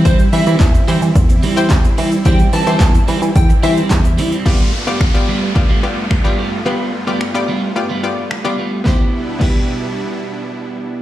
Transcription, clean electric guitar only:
\new Staff \with { instrumentName = "Clean electric guitar" } { \time 4/4 \key c \major \tempo 4 = 109 <g c' e'>8 <g c' e'>16 <g c' e'>16 r8 <g c' e'>8 r8 <g c' e'>16 <g c' e'>16 r8 <g c' e'>8 | <g c' e'>8 <g c' e'>16 <g c' e'>16 r8 <g c' e'>8 r8 <g c' e'>16 <g c' e'>16 r8 <g c' e'>16 <g c' e'>16 | <g b f'>8 r16 <g b f'>16 r8 <g b f'>8 r16 <g b f'>8 r8 <g b f'>16 <g b f'>8 | <g b f'>8 r16 <g b f'>16 r8 <g b f'>8 r16 <g b f'>8 r8 <g b f'>16 <g b f'>8 |
<b e' g'>16 r8. <b e' g'>2. | }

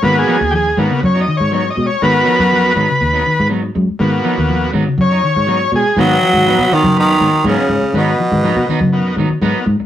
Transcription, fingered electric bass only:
\new Staff \with { instrumentName = "Fingered electric bass" } { \clef bass \time 4/4 \key gis \dorian \tempo 4 = 121 gis,8 r16 dis,8. gis,16 r16 fis,8 r16 gis,8. b,16 r16 | gis,8 r16 fis,8. gis,16 r16 dis,8 r16 gis,8. fis,16 r16 | gis,8 r16 dis,8. gis,16 r16 fis,8 r16 gis,8. b,16 r16 | gis,8 r16 gis,8 b,16 r16 fis,8. gis,16 r16 gis,16 r16 gis,16 r16 |
gis,8 r16 gis,8 b,16 r16 fis,8. gis,16 r16 gis,16 r16 gis,16 r16 | }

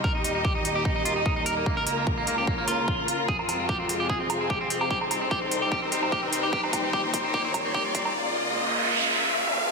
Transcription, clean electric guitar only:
\new Staff \with { instrumentName = "Clean electric guitar" } { \time 4/4 \key ees \mixolydian \tempo 4 = 148 bes'16 ees'16 ees'16 ees'16 g'16 ees'16 ees'16 g'16 ees'16 ees'16 f'16 ees'16 ees'16 ees'16 bes'16 bes16 | bes16 bes'16 bes16 bes16 r16 bes16 bes16 g'16 bes16 bes16 f'4~ f'16 r16 | aes'16 c'16 c'16 c'16 g'16 c'16 c'16 g'16 aes'16 c'16 c'16 c'16 g'16 c'16 c'16 g'16 | g'16 c'16 c'16 c'16 g'16 c'16 c'16 g'16 g'16 c'16 c'16 c'16 g'16 c'16 c'16 g'16 |
g'16 c'16 c'16 c'16 g'16 c'16 c'16 c'16 g'16 c'16 c'16 c'16 g'16 c'16 c'16 c'16 | r1 | }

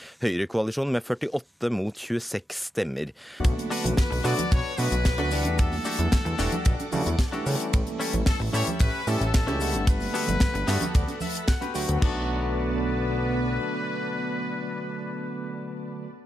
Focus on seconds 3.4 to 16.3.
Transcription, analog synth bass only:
\new Staff \with { instrumentName = "Analog synth bass" } { \clef bass \time 4/4 \key b \minor \tempo 4 = 112 b,,16 r8 b,,16 r16 b,,16 b,16 r16 b,,16 r16 b,16 b,,8 d,8 e,16~ | e,8 r16 e,16 r16 e,16 e,,16 r16 b,,16 r16 cis16 e,16 r8 cis16 r16 | a,,16 r8 a,,16 r16 a,,16 a,16 r16 a,,16 r16 a,16 a,,8 cis,8 g,,16~ | g,,8 r16 g,,16 r16 g,,16 g,16 r16 d,16 r4 r16 d,16 d,16 |
b,,2. r4 | r1 | }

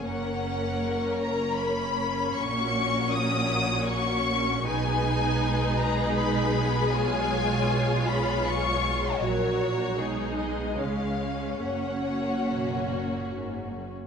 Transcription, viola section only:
\new Staff \with { instrumentName = "Viola section" } { \time 3/4 \key fis \major \tempo 4 = 78 << { cis'2.~ | cis'2. | dis'2. | eis'2. |
fis'4 dis'4 cis'4~ | cis'2~ cis'8. r16 | } \\ { ais2.~ | ais2. | gis2.~ | gis2. |
fis4 gis2 | ais2~ ais8. r16 | } >> }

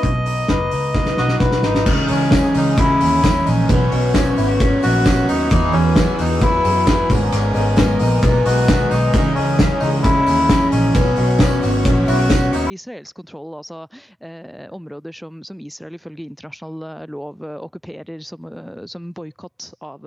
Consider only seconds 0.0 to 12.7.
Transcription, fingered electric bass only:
\new Staff \with { instrumentName = "Fingered electric bass" } { \clef bass \time 4/4 \key b \major \tempo 4 = 132 b,,4 fis,,8 cis,4 b,,8 b,,8 gis,,8 | \key cis \dorian cis,8 cis,8. r16 cis,4 dis,4 ais,,8 | b,,8 b,,4 gis,,4 ais,,4 dis,8 | e,8 e,8. r16 e,4 fis,4 gis,,8 |
gis,,8 gis,,4 ais,,8 b,,8 b,,4 b,,8 | r8 cis,8. r16 cis,4 dis,4 ais,,8 | b,,8 b,,4 gis,,8 ais,,8 b,,4 dis,8 | }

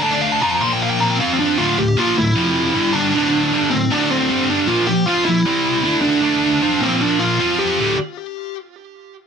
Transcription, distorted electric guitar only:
\new Staff \with { instrumentName = "Distorted electric guitar" } { \clef bass \time 4/4 \key d \minor \tempo 4 = 155 <d a d'>4 <f c' f'>8 <bes, f bes>4. <f c' f'>4 | <d, a, d>8 <d, a,>8 <bes, f bes>8 <d, a,>8 <f, c f>4 <g, d g>4 | <d, a, d>4 <g, d g>8 <d, a,>8 <d, a, d>4 <g, d g>4 | <bes, f bes>8 <bes, f>8 <f c' f'>8 <bes, f>8 <c g c'>4 <d a d'>4 |
<d a d'>4 <f c' f'>8 <bes, f bes>4. <f c' f'>4 | <d, a, d>8 r2. r8 | }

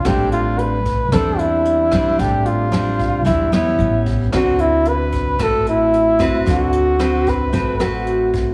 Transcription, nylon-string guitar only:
\new Staff \with { instrumentName = "Nylon-string guitar" } { \time 4/4 \key a \minor \tempo 4 = 112 << { <g c' d'>4. r8 <g c' d'>4. <g c' d'>8~ | <g c' d'>4 <g c' d'>4 <g c' d'>8 <g b cis'>4. | <c' fis' b'>2 <c' fis' b'>4. <c' fis' b'>8~ | <c' fis' b'>4 <c' fis' b'>4 <c' fis' b'>8 <c' fis' b'>4. | } \\ { a,2 e2 | a,2 e4 r4 | d2 a,2 | d2 a,2 | } >> }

